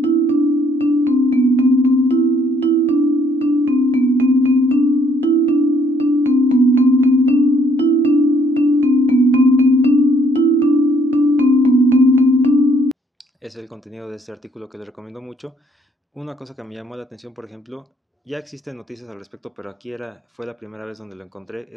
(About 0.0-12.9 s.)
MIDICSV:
0, 0, Header, 1, 2, 480
1, 0, Start_track
1, 0, Tempo, 519931
1, 33, Time_signature, 5, 2, 24, 8
1, 4834, Tempo, 513259
1, 10594, Tempo, 527704
1, 11975, End_track
2, 0, Start_track
2, 0, Title_t, "Marimba"
2, 0, Program_c, 0, 12
2, 37, Note_on_c, 0, 64, 74
2, 195, Note_off_c, 0, 64, 0
2, 270, Note_on_c, 0, 62, 67
2, 588, Note_off_c, 0, 62, 0
2, 745, Note_on_c, 0, 62, 66
2, 905, Note_off_c, 0, 62, 0
2, 987, Note_on_c, 0, 60, 66
2, 1146, Note_off_c, 0, 60, 0
2, 1224, Note_on_c, 0, 59, 66
2, 1384, Note_off_c, 0, 59, 0
2, 1468, Note_on_c, 0, 60, 68
2, 1627, Note_off_c, 0, 60, 0
2, 1708, Note_on_c, 0, 60, 64
2, 1868, Note_off_c, 0, 60, 0
2, 1945, Note_on_c, 0, 64, 68
2, 2269, Note_off_c, 0, 64, 0
2, 2426, Note_on_c, 0, 64, 76
2, 2589, Note_off_c, 0, 64, 0
2, 2666, Note_on_c, 0, 62, 68
2, 2990, Note_off_c, 0, 62, 0
2, 3151, Note_on_c, 0, 62, 66
2, 3313, Note_off_c, 0, 62, 0
2, 3394, Note_on_c, 0, 60, 64
2, 3555, Note_off_c, 0, 60, 0
2, 3636, Note_on_c, 0, 59, 63
2, 3796, Note_off_c, 0, 59, 0
2, 3879, Note_on_c, 0, 60, 73
2, 4038, Note_off_c, 0, 60, 0
2, 4115, Note_on_c, 0, 60, 61
2, 4276, Note_off_c, 0, 60, 0
2, 4350, Note_on_c, 0, 62, 68
2, 4672, Note_off_c, 0, 62, 0
2, 4830, Note_on_c, 0, 64, 81
2, 4992, Note_off_c, 0, 64, 0
2, 5065, Note_on_c, 0, 62, 67
2, 5391, Note_off_c, 0, 62, 0
2, 5548, Note_on_c, 0, 62, 69
2, 5712, Note_off_c, 0, 62, 0
2, 5791, Note_on_c, 0, 60, 71
2, 5954, Note_off_c, 0, 60, 0
2, 6029, Note_on_c, 0, 59, 70
2, 6193, Note_off_c, 0, 59, 0
2, 6275, Note_on_c, 0, 60, 77
2, 6437, Note_off_c, 0, 60, 0
2, 6515, Note_on_c, 0, 60, 65
2, 6676, Note_off_c, 0, 60, 0
2, 6747, Note_on_c, 0, 62, 73
2, 7070, Note_off_c, 0, 62, 0
2, 7226, Note_on_c, 0, 64, 80
2, 7388, Note_off_c, 0, 64, 0
2, 7464, Note_on_c, 0, 62, 74
2, 7787, Note_off_c, 0, 62, 0
2, 7946, Note_on_c, 0, 62, 70
2, 8109, Note_off_c, 0, 62, 0
2, 8194, Note_on_c, 0, 60, 69
2, 8355, Note_off_c, 0, 60, 0
2, 8439, Note_on_c, 0, 59, 73
2, 8597, Note_off_c, 0, 59, 0
2, 8672, Note_on_c, 0, 60, 81
2, 8832, Note_off_c, 0, 60, 0
2, 8910, Note_on_c, 0, 60, 72
2, 9070, Note_off_c, 0, 60, 0
2, 9145, Note_on_c, 0, 62, 76
2, 9468, Note_off_c, 0, 62, 0
2, 9623, Note_on_c, 0, 64, 82
2, 9786, Note_off_c, 0, 64, 0
2, 9868, Note_on_c, 0, 62, 70
2, 10191, Note_off_c, 0, 62, 0
2, 10345, Note_on_c, 0, 62, 73
2, 10510, Note_off_c, 0, 62, 0
2, 10592, Note_on_c, 0, 60, 76
2, 10751, Note_off_c, 0, 60, 0
2, 10827, Note_on_c, 0, 59, 71
2, 10988, Note_off_c, 0, 59, 0
2, 11070, Note_on_c, 0, 60, 86
2, 11231, Note_off_c, 0, 60, 0
2, 11309, Note_on_c, 0, 60, 66
2, 11472, Note_off_c, 0, 60, 0
2, 11551, Note_on_c, 0, 62, 76
2, 11874, Note_off_c, 0, 62, 0
2, 11975, End_track
0, 0, End_of_file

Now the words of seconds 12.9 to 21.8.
Es el contenido de este artículo que les recomiendo mucho. Una cosa que me llamó la atención, por ejemplo, ya existen noticias al respecto, pero aquí era, fue la primera vez donde lo encontré,